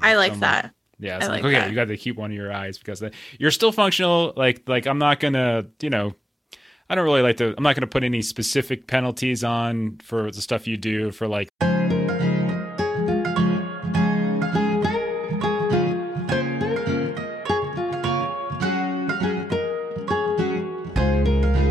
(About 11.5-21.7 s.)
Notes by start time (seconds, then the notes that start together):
11.60 C#3 F3 G#3 C#4 D#4 G#4 C5 G#5
11.90 A#4
12.08 C#3 F3 G#3 F5
12.19 C#3 F3 G#3 C#4 D#4 G#4
12.49 C#3 F3 G#3 D#5
12.78 G#4 C#5
12.94 C#3 F3 G#3
13.06 C#3 F3 G#3 F4
13.24 C#3 F3 G#3 F5
13.36 C#3 F3 G#3 C#4 D#4 G#4 C#5
13.53 C#3 F3 G#3
13.82 C#3 F3 G#3
13.93 C#3 F3 G#3 C#4 D#4 G#4 G#5
14.40 C#3 F3 G#3 F5
14.52 C#3 F3 G#3 C#4 D#4 G#4
14.69 C#3 F3 G#3
14.81 C#3 F3 G#3 A#4 D#5
15.28 C#3 F3 G#3
15.40 C#3 F3 G#3 G#4 C#5
15.58 C#3 F3 G#3
15.69 C#3 F3 G#3 C#4 D#4 F4 G#4
15.86 C#3 F3 G#3
16.15 C#3 F3 G#3
16.28 C#3 A#3 C#4 F4 A#4 G#5
16.32 C5
16.61 A#4
16.74 C#3 A#3 F5
16.86 C#3 A#3 C#4 F4 A#4
17.03 C#3
17.15 C#3 A#3 D#5
17.45 G#4 C#5
17.62 C#3 A#3
17.73 C#3 A#3
17.77 F4
17.90 C#3 A#3 F5
18.03 C#3 A#3 C#4 F4 A#4 C#5
18.20 C#3 A#3
18.50 C#3 A#3
18.60 F#3 C#4 F#4 G#4 F#5
19.08 F#3 C#4 F5
19.20 F#3 C#4 F#4 G#4
19.37 F#3 C#4
19.49 F#3 C#4 A#4 D#5
19.96 F#3 C#4
20.07 F#3 C#4 G#4 C#5
20.25 F#3 C#4
20.38 F#3 C#4 F#4 G#4
20.55 F#3 C#4
20.84 F#3 C#4
20.96 C#2 C#3 G#3 D#4 F4 G#4 C5 G#5
21.25 A#4
21.42 C#3 G#3 F5
21.54 C#3 G#3 D#4 F4 G#4